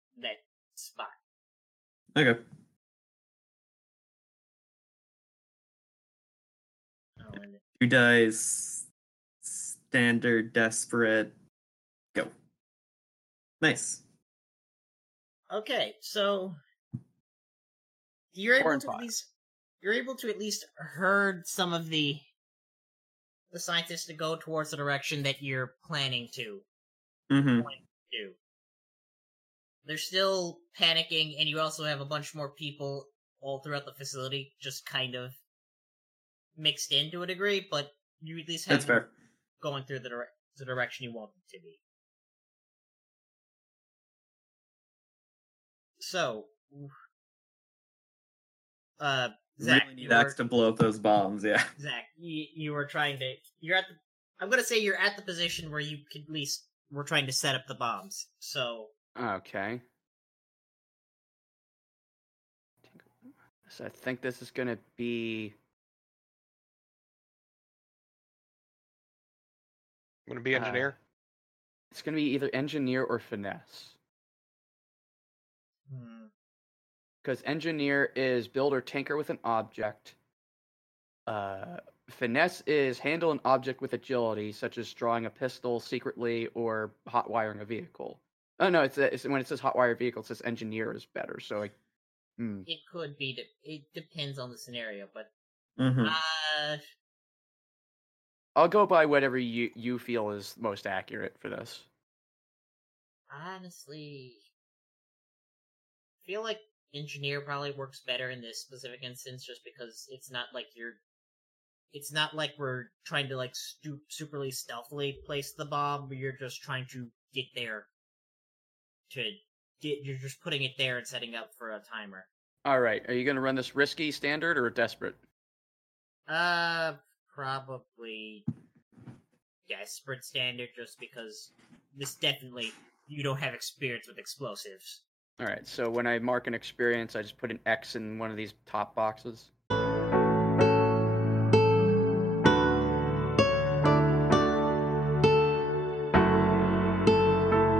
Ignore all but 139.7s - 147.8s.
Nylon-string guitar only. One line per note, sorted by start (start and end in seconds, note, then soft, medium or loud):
139.70 140.60 B4 medium
140.61 141.52 A4 medium
141.53 142.45 A4 medium
142.46 143.38 B4 medium
143.39 143.85 C#5 medium
143.85 143.98 D5 medium
144.32 145.19 D5 medium
145.24 145.88 A4 medium
147.07 147.79 A4 medium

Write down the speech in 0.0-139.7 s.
that spot. okay. Oh, Two dice. Standard. Desperate. Go. Nice. Okay, so you're able and to at least you're able to at least herd some of the the scientists to go towards the direction that you're planning to Mm-hmm. do. They're still panicking, and you also have a bunch more people all throughout the facility, just kind of mixed in to a degree, but you at least have That's fair. going through the, dire- the direction you want them to be. So, uh, Zach, really need Axe to blow up those bombs. Yeah. Zach, you, you were trying to. You're at the. I'm gonna say you're at the position where you could at least were trying to set up the bombs. So Okay. So I think this is gonna be I'm gonna be Uh, engineer. it's gonna be either engineer or finesse. Because engineer is build or tinker with an object. Uh, finesse is handle an object with agility, such as drawing a pistol secretly or hot wiring a vehicle. Oh no, it's, it's when it says hot wire vehicle, it says engineer is better. So like, hmm. it could be. De- it depends on the scenario, but Mm-hmm. uh, I'll go by whatever you you feel is most accurate for this. honestly, I feel like engineer probably works better in this specific instance, just because it's not like you're. It's not like we're trying to like stu- superly stealthily place the bomb. You're just trying to get there. To get, you're just putting it there and setting up for a timer. All right, are you gonna run this risky standard or desperate? Uh, probably desperate standard, just because this definitely you don't have experience with explosives. All right, so when I mark an experience, I just put an X in one of these top boxes.